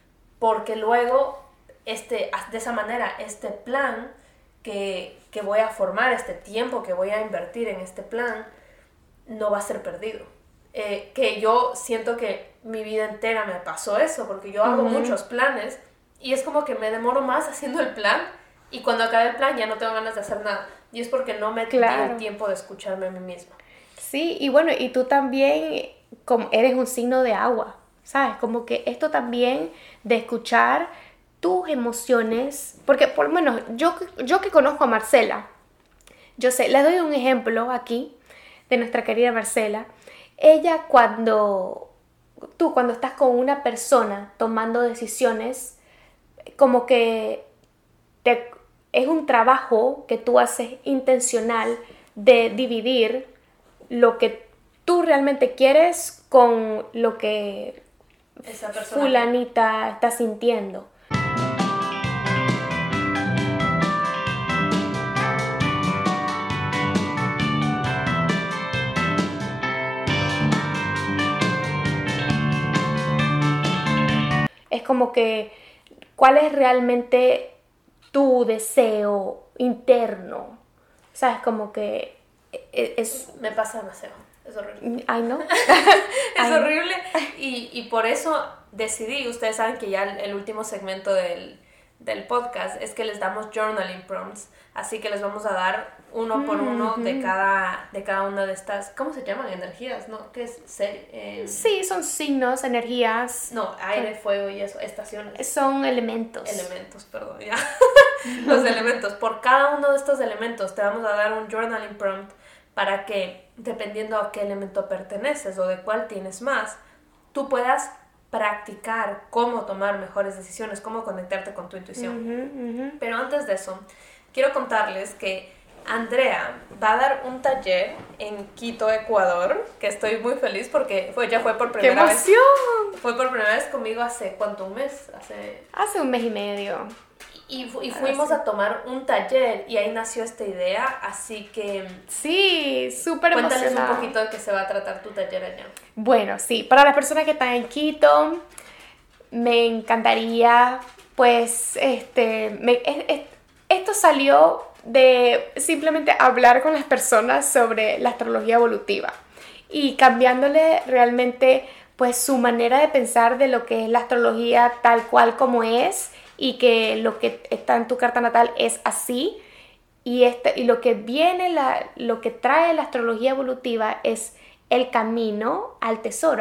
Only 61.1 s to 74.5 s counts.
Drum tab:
CC |----------|----------|----------|----------|
HH |xxxxxxxxxx|xxxxxxxxxx|xxxxxxxxxx|xxxxxxxx--|
SD |-oo---o-o-|--o---o---|--o--oo-o-|--o--oo---|
BD |o---o---o-|oo--o-----|o---o---o-|oo--o-----|

CC |x---------|----------|
HH |-xxxxxxxxx|xxxxxxxxxx|
SD |--oo-oo--o|--o--oo---|
BD |o-------o-|oo--o---oo|